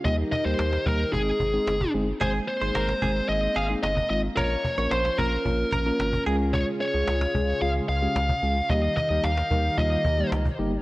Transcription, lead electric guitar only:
X:1
M:4/4
L:1/16
Q:1/4=111
K:Ab
V:1 name="Lead electric guitar"
e2 e c3 B2 A6 z2 | c2 c6 e2 f2 e2 e2 | d4 c2 B8 z2 | d2 d6 f2 f6 |
e2 e2 f4 e4 z4 |]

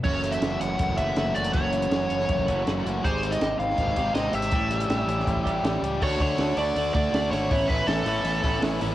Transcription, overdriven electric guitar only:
X:1
M:4/4
L:1/8
Q:1/4=161
K:F#m
V:1 name="Overdriven electric guitar"
F,, A, F C A, F A, F | F,, A, F C A, F A, F | G, ^B, =G ^D B, G B, G | A,, =G, =G C G, G G, G |
[D,A,DF] [D,A,DF] [D,A,DF] [D,A,DF] [D,A,DF] [D,A,DF] [D,A,DF] [D,A,DF] | [A,,E,A,CE] [A,,E,A,CE] [A,,E,A,CE] [A,,E,A,CE] [A,,E,A,CE] [A,,E,A,CE] [A,,E,A,CE] [A,,E,A,CE] |]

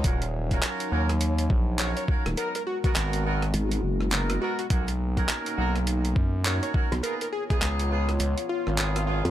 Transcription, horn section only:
X:1
M:4/4
L:1/16
Q:"Swing 16ths" 1/4=103
K:Ebm
V:1 name="Horn section"
[DFGB] z2 [DFGB]3 [DFGB] z4 z [DFGB]2 [DFGB] z | [CEGB] z2 [CEGB]3 [CEGB] z4 z [CEGB]2 [CEGB] z | [D^D^F^A] z2 [_D^DFA]3 [_D^DFA] z4 z [_D^DFA]2 [_D^DFA] z | [CEFA] z2 [CEFA]3 [CEFA] z4 z [CEFA]2 [CEFA] z |]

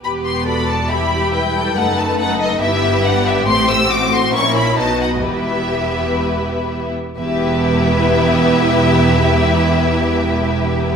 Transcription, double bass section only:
X:1
M:4/4
L:1/8
Q:1/4=127
K:Em
V:1 name="Double bass section" clef=bass
E,,,8 | F,,,4 G,,,4 | A,,,4 ^A,,,2 B,,,2 | E,,,6- E,,, z |
E,,,8- | E,,,8 |]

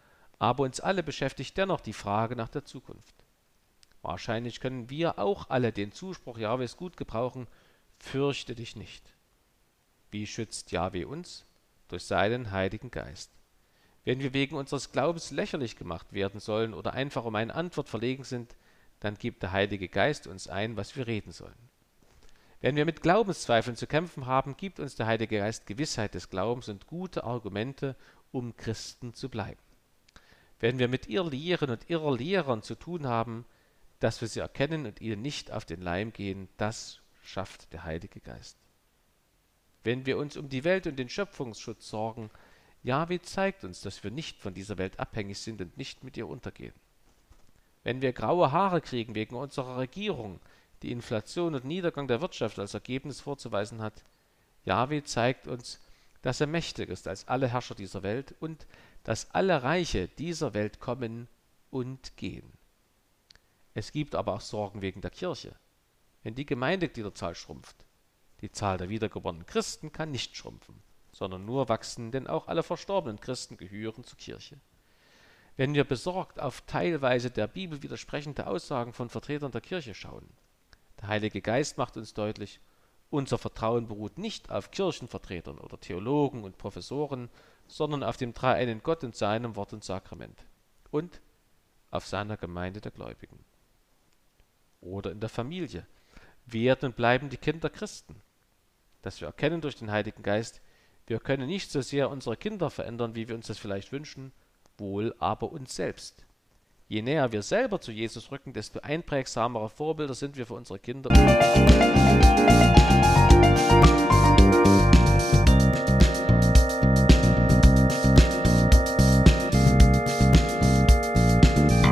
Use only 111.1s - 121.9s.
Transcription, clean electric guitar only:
X:1
M:4/4
L:1/16
Q:1/4=111
K:Cm
V:1 name="Clean electric guitar"
[B,DA] z2 [B,DA] [B,DA] z2 [B,DA] z [B,DA] [B,DA] z4 z | [DFB] z2 [DFB] [DFB] z2 [DFB] z [DFB] z6 | z16 | z16 |
z16 |]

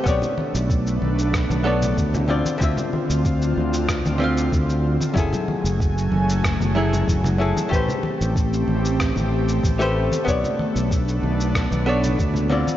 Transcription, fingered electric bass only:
X:1
M:4/4
L:1/16
Q:1/4=94
K:Bdor
V:1 name="Fingered electric bass" clef=bass
B,,, z2 B,,,3 B,,,3 B,,,3 D,,3 z | D,, z2 D,,3 D,,3 D,,3 D,,3 z | F,,, z2 F,,,3 F,,,3 F,,,3 F,,,3 z | A,,, z2 A,,,3 A,,,3 A,,,3 A,,,3 z |
B,,, z2 B,,,3 B,,,3 B,,,3 D,,3 z |]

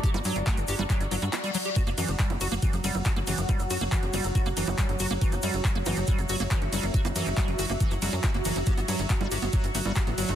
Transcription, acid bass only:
X:1
M:4/4
L:1/16
Q:1/4=139
K:none
V:1 name="Acid bass" clef=bass
G G, ^F, G, A, G, G G, F, G, F, G, z G, F, G | ^F ^A, E, ^F, G, F, F A, E, F, G, F, F A, E, F, | G, ^F, ^F ^A, E, F, G, F, F A, E, F, G, F, F A, | E, ^F, G, F, ^F ^A, E, F, G, F, F A, E, F, G, F, |
^F ^A, E, ^F, G, F, F A, E, F, G, F, F A, E, F, | G B, ^F, G, A, G, G B, F, G, A, G, G B, F, G, |]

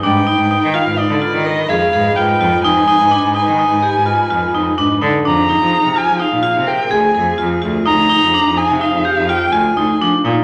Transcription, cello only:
X:1
M:11/8
L:1/16
Q:1/4=126
K:Fdor
V:1 name="Cello" clef=bass
A,,3 A,,2 E, z A,, z D, z E,3 F,, z A,,2 A,, z F,, z | F,,3 A,,2 A,, z E,2 A,, z A,,3 F,,2 F,, z A,, z D, z | F,,3 F,2 C, z F, z B,, z C,3 D,, z F,,2 F,, z D,, z | D,,3 F,,2 F,, z C,2 F,, z F,,3 D,,2 D,, z F, z B,, z |]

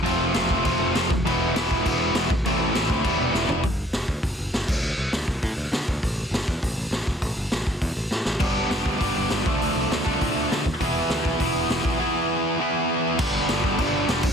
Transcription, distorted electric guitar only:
X:1
M:4/4
L:1/8
Q:1/4=201
K:Gmix
V:1 name="Distorted electric guitar"
[F,A,CF]2 [F,A,CF]2 [F,A,CF]2 [F,A,CF] z | [E,^G,B,E]2 [E,G,B,E]2 [E,G,B,E]2 [E,G,B,E] z | [A,,E,A,CE]2 [A,,E,A,CE]2 [E,G,B,E]2 [E,G,B,E]2 | z8 |
z8 | z8 | z8 | [G,B,DG]4 [G,B,DG]3 [D,F,A,DA]- |
[D,F,A,DA]3 [D,F,A,DA]4 z | [E,B,E^G]4 [E,B,EG]4 | [E,B,E^G]4 [E,B,EG]4 | [G,,D,G,B,D]2 [G,,D,G,B,D]2 [G,,D,G,B,D]2 [G,,D,G,B,D] z |]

